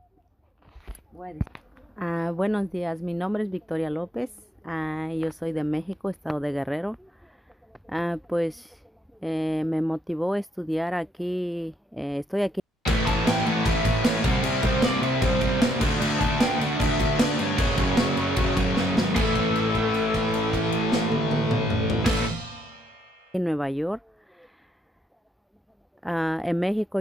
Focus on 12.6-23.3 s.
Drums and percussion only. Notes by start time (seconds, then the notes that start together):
12.88 kick, crash
13.07 kick, crash
13.27 snare, crash
13.46 crash
13.66 kick, crash
13.85 kick, crash
14.05 snare, crash
14.24 kick, crash
14.43 crash
14.63 kick, crash
14.82 snare, crash
15.03 crash
15.22 kick, crash
15.41 kick, crash
15.62 snare, crash
15.81 kick, crash
16.02 crash
16.21 kick, crash
16.40 snare, crash
16.61 crash
16.80 kick, crash
17.00 kick, crash
17.19 snare, crash
17.39 crash
17.58 kick, crash
17.77 kick, crash
17.97 snare, crash
18.17 crash
18.36 kick, crash
18.57 kick, crash
18.76 snare
18.97 snare
19.16 kick, crash
19.35 kick, crash
19.56 crash
19.75 kick, crash
19.94 crash
20.14 kick, crash
20.34 crash
20.53 kick, crash
20.72 crash
20.92 snare
21.12 high tom
21.31 high tom
21.51 mid tom
21.70 mid tom
21.90 floor tom
22.06 kick, snare, crash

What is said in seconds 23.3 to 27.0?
en Nueva York Ah, en México